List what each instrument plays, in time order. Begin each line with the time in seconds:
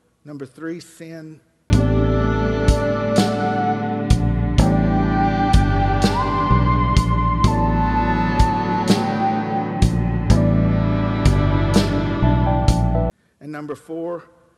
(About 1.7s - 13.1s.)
Already playing: string section D4
1.70 fingered electric bass A1, tine electric piano A2 A3 B3, string section D3 G3 A3, horn section E3 D4 A4, kick, closed hi-hat
1.76 tine electric piano C4 G4
1.80 tine electric piano D5
2.68 fingered electric bass G1, soft synth lead D5, kick, closed hi-hat
3.16 soft synth lead F#5, snare, closed hi-hat
4.10 fingered electric bass A#1, kick, closed hi-hat
4.55 tine electric piano A2 G3, string section E3 G3 D4, horn section E3 D4 G4, kick, closed hi-hat
4.59 fingered electric bass A1, tine electric piano B3 E4, soft synth lead G5
4.65 tine electric piano C#5
4.72 tine electric piano D5
5.53 fingered electric bass G1, kick, closed hi-hat
6.02 soft synth lead C6, snare, closed hi-hat
6.50 fingered electric bass B1
6.96 fingered electric bass A#1, kick, closed hi-hat
7.41 tine electric piano A2 F#3, string section D3 F#3 A3, horn section D3 F#3 B3, kick, closed hi-hat
7.45 fingered electric bass A1, tine electric piano B3 E4, soft synth lead A5
7.51 tine electric piano D5
8.39 fingered electric bass G1, kick, closed hi-hat
8.83 soft synth lead F#5
8.87 soft synth lead G5, snare, closed hi-hat
9.82 fingered electric bass A#1, kick, closed hi-hat
10.26 tine electric piano A2 G3, horn section B2 G3 E4, string section E3 D4, kick, closed hi-hat
10.31 fingered electric bass A1, tine electric piano B3 E4
10.37 tine electric piano D5
11.25 fingered electric bass G1, kick, closed hi-hat
11.74 snare, closed hi-hat
12.22 fingered electric bass B1, tine electric piano E5 A5
12.46 tine electric piano D5 G5
12.68 fingered electric bass A#1, kick, closed hi-hat
12.95 tine electric piano B4 E5